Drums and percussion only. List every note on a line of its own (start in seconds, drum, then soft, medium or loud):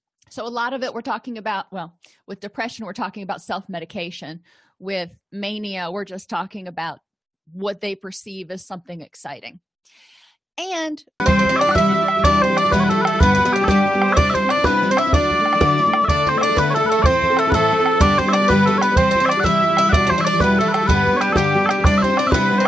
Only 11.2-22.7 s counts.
11.28 bodhran medium
11.45 bodhran soft
11.61 bodhran soft
11.69 bodhran medium
11.75 bodhran medium
12.08 bodhran medium
12.24 bodhran medium
12.42 bodhran soft
12.57 bodhran medium
12.72 bodhran medium
13.05 bodhran medium
13.21 bodhran medium
13.38 bodhran soft
13.68 bodhran medium
14.02 bodhran medium
14.17 bodhran medium
14.35 bodhran soft
14.49 bodhran medium
14.64 bodhran medium
14.97 bodhran medium
15.13 bodhran medium
15.31 bodhran soft
15.46 bodhran medium
15.53 bodhran medium
15.61 bodhran loud
15.93 bodhran medium
16.08 bodhran medium
16.26 bodhran soft
16.41 bodhran medium
16.57 bodhran medium
17.04 bodhran medium
17.22 bodhran soft
17.37 bodhran medium
17.52 bodhran medium
17.86 bodhran medium
18.01 bodhran medium
18.19 bodhran soft
18.34 bodhran medium
18.50 bodhran medium
18.82 bodhran medium
18.96 bodhran medium
19.14 bodhran soft
19.29 bodhran medium
19.44 bodhran medium
19.77 bodhran medium
19.93 bodhran medium
20.11 bodhran soft
20.40 bodhran medium
20.74 bodhran medium
20.89 bodhran medium
21.07 bodhran soft
21.21 bodhran medium
21.36 bodhran medium
21.69 bodhran medium
21.84 bodhran loud
22.03 bodhran soft
22.17 bodhran medium
22.32 bodhran loud